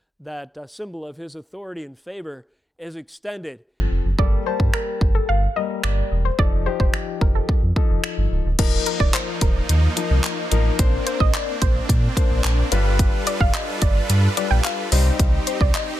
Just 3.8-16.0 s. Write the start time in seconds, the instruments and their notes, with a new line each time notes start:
Already playing: grand piano F3 C4 A4
3.91 sub bass F1
4.05 sub bass F#1
4.18 sub bass G1, grand piano G3 A#3 A4, synth pluck D5, kick
4.46 grand piano G3 A#3 A5, synth pluck C5
4.60 sub bass G2, kick
4.74 synth pluck A#4, finger snap
5.01 sub bass G1, kick
5.15 synth pluck A4
5.29 sub bass G1, synth pluck F5
5.56 grand piano G3 A#3 A#4, synth pluck D#5
5.84 sub bass G1, synth pluck D5, finger snap
6.11 sub bass E1
6.25 synth pluck C5
6.38 sub bass F1, grand piano F3 D#4 A4, synth pluck D5, kick
6.66 grand piano F3 D#4 G4, synth pluck C5
6.80 sub bass F1, synth pluck C5, kick
6.94 finger snap
7.21 sub bass F1, synth pluck A#4, kick
7.35 synth pluck A4
7.49 sub bass F2, kick
7.62 sub bass F2
7.76 grand piano F3 D#4 A4, kick
7.90 sub bass F1
8.04 finger snap
8.17 sub bass G1
8.31 sub bass C#1
8.45 sub bass D1
8.59 sub bass D#1, grand piano F3 D#4 A#4, supersaw synth F3 A#3 D#4, kick, closed hi-hat, crash
8.86 synth pluck A#4, closed hi-hat
9.00 sub bass D#1, synth pluck D5, kick
9.14 synth pluck C5, clap, closed hi-hat
9.41 sub bass D#1, synth pluck A#4, kick, closed hi-hat
9.69 sub bass D#2, closed hi-hat
9.96 grand piano F3 D#4 A#4, closed hi-hat
10.10 sub bass C2
10.24 clap, closed hi-hat
10.51 sub bass A1, grand piano F3 D#4 A#4, closed hi-hat
10.79 sub bass A#1, grand piano A#3 D4 C5, supersaw synth C4 D4, kick, closed hi-hat
11.07 synth pluck C5, closed hi-hat
11.20 sub bass A#1, synth pluck D#5, kick
11.34 synth pluck D5, clap, closed hi-hat
11.61 sub bass A#1, synth pluck C5, kick, closed hi-hat
11.89 sub bass A#2, kick, closed hi-hat
12.17 grand piano A#3 D4 C5, kick, closed hi-hat
12.31 sub bass A#1
12.44 sub bass A#1, clap, closed hi-hat
12.72 sub bass G1, grand piano G3 F4 B4, supersaw synth G3 F4 A4 B4, closed hi-hat
12.99 kick, closed hi-hat
13.27 synth pluck D5, closed hi-hat
13.40 sub bass G1, synth pluck F5, kick
13.54 synth pluck D#5, clap, closed hi-hat
13.82 sub bass G1, synth pluck D5, kick, closed hi-hat
14.09 sub bass G2, closed hi-hat
14.37 grand piano G3 F4 B4, synth pluck D5, closed hi-hat
14.51 sub bass A#1, synth pluck G5
14.64 synth pluck F5, clap, closed hi-hat
14.92 sub bass C2, grand piano G3 D#4 C5, supersaw synth C4 D#4 G4, synth pluck D#5, open hi-hat
15.20 sub bass C2, kick, closed hi-hat
15.47 synth pluck C5, closed hi-hat
15.61 sub bass C2, synth pluck D5, kick
15.75 synth pluck D#5, clap, closed hi-hat